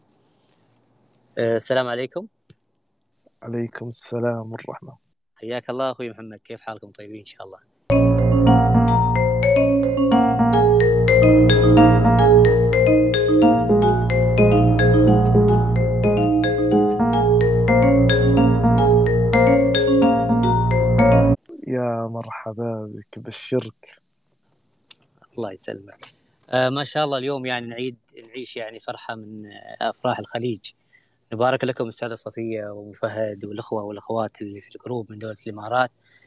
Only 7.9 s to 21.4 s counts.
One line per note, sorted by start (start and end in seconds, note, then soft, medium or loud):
7.90 10.10 A#1 medium
7.90 8.09 C#4 medium
7.90 8.09 D#5 medium
8.18 8.37 C5 medium
8.32 8.50 C#4 medium
8.46 8.64 A#3 medium
8.46 8.64 F#5 medium
8.74 8.92 A#3 medium
8.88 9.06 A#5 medium
9.16 9.33 C5 medium
9.43 9.61 C#5 medium
9.56 9.74 C#4 medium
9.56 9.74 D#5 medium
9.83 10.02 C5 medium
9.97 10.15 C#4 medium
10.11 10.29 A#3 medium
10.11 10.29 F#5 medium
10.26 13.41 A#1 medium
10.39 10.57 A#3 medium
10.53 10.71 G#4 medium
10.53 10.71 G#5 medium
10.80 10.98 A#4 medium
11.08 11.26 C5 medium
11.22 11.40 D#4 medium
11.22 11.40 D#5 medium
11.49 11.67 G#4 medium
11.49 11.67 C5 medium
11.63 11.81 D#4 medium
11.77 11.95 A#3 medium
11.77 11.95 F5 medium
12.05 12.22 A#3 medium
12.19 12.36 G#4 medium
12.19 12.36 G#5 medium
12.45 12.63 A#4 medium
12.73 12.91 C5 medium
12.87 13.05 D#4 medium
12.87 13.05 D#5 medium
13.14 13.32 G#4 medium
13.14 13.32 C5 medium
13.28 13.46 D#4 medium
13.42 13.60 A#3 medium
13.42 13.60 F5 medium
13.56 16.71 A#1 medium
13.69 13.87 G#3 medium
13.82 14.01 F#4 medium
13.82 14.01 G#5 medium
14.10 14.28 C5 medium
14.38 14.56 G#3 medium
14.38 14.56 D#5 medium
14.52 14.70 D#4 medium
14.52 14.70 F5 medium
14.79 14.97 G#4 medium
14.79 14.97 C5 medium
14.94 15.11 D#4 medium
15.07 15.25 G#3 medium
15.07 15.25 F#5 soft
15.35 15.52 G#3 medium
15.48 15.66 F#4 soft
15.48 15.66 G#5 soft
15.76 15.94 C5 soft
16.04 16.21 G#3 medium
16.04 16.21 D#5 medium
16.17 16.35 D#4 soft
16.17 16.35 F5 medium
16.44 16.62 G#4 medium
16.44 16.62 C5 medium
16.58 16.76 D#4 medium
16.71 16.90 G#3 medium
16.71 16.90 F#5 soft
16.86 20.01 A#1 medium
16.99 17.17 A#3 medium
17.13 17.31 G#4 medium
17.13 17.31 G#5 medium
17.41 17.59 A#4 medium
17.68 17.86 A#3 medium
17.68 17.86 C5 medium
17.82 18.00 C#4 medium
17.82 18.00 C#5 soft
18.09 18.27 G#4 medium
18.09 18.27 C5 medium
18.23 18.41 C#4 medium
18.37 18.55 A#3 medium
18.37 18.55 F5 medium
18.63 18.82 A#3 medium
18.78 18.96 G#4 medium
18.78 18.96 G#5 medium
19.06 19.24 A#4 medium
19.33 19.51 A#3 medium
19.33 19.51 C5 medium
19.47 19.65 C#4 medium
19.47 19.65 C#5 medium
19.74 19.93 G#4 medium
19.74 19.93 C5 medium
19.88 20.06 C#4 medium
20.02 20.20 A#3 medium
20.02 20.20 F5 medium
20.16 21.36 A#1 medium
20.29 20.47 A#3 medium
20.43 20.61 F#4 medium
20.43 20.61 A#5 medium
20.71 20.89 C5 medium
20.98 21.16 A#3 medium
20.98 21.17 C#5 medium
21.12 21.30 C#4 medium
21.12 21.30 D#5 medium